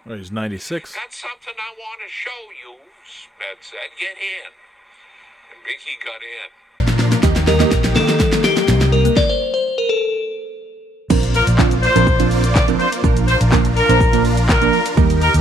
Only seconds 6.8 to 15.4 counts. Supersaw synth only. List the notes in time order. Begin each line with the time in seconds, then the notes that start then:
Already playing: D4 F4 A#4
7.23 D#3 A#3 D#4 G4
11.10 A#3 F4 C5 D5
13.04 D4 F4 A#4
14.97 D#3 D#4 G4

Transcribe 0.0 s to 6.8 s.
Oh, he's 96. Got something I want to show you, Smed said. Get in. And Mickey got in.